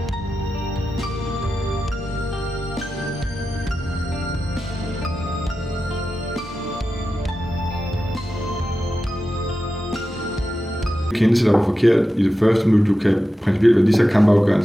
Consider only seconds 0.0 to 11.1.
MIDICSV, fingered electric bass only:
0, 0, Header, 1, 2, 480
1, 0, Start_track
1, 0, Tempo, 895522
1, 48, Time_signature, 4, 2, 24, 8
1, 5954, End_track
2, 0, Start_track
2, 0, Title_t, "Fingered electric bass"
2, 0, Program_c, 0, 33
2, 48, Note_on_c, 0, 31, 88
2, 390, Note_off_c, 0, 31, 0
2, 410, Note_on_c, 0, 33, 74
2, 751, Note_off_c, 0, 33, 0
2, 769, Note_on_c, 0, 31, 88
2, 996, Note_off_c, 0, 31, 0
2, 1009, Note_on_c, 0, 31, 91
2, 1707, Note_off_c, 0, 31, 0
2, 1729, Note_on_c, 0, 31, 74
2, 1956, Note_off_c, 0, 31, 0
2, 1969, Note_on_c, 0, 29, 86
2, 2310, Note_off_c, 0, 29, 0
2, 2328, Note_on_c, 0, 31, 69
2, 2691, Note_off_c, 0, 31, 0
2, 2691, Note_on_c, 0, 29, 80
2, 2918, Note_off_c, 0, 29, 0
2, 2933, Note_on_c, 0, 29, 81
2, 3629, Note_off_c, 0, 29, 0
2, 3647, Note_on_c, 0, 31, 70
2, 3875, Note_off_c, 0, 31, 0
2, 3890, Note_on_c, 0, 29, 82
2, 4231, Note_off_c, 0, 29, 0
2, 4246, Note_on_c, 0, 31, 68
2, 4589, Note_off_c, 0, 31, 0
2, 4606, Note_on_c, 0, 29, 83
2, 4835, Note_off_c, 0, 29, 0
2, 4846, Note_on_c, 0, 29, 80
2, 5564, Note_off_c, 0, 29, 0
2, 5564, Note_on_c, 0, 38, 71
2, 5793, Note_off_c, 0, 38, 0
2, 5806, Note_on_c, 0, 39, 101
2, 5954, Note_off_c, 0, 39, 0
2, 5954, End_track
0, 0, End_of_file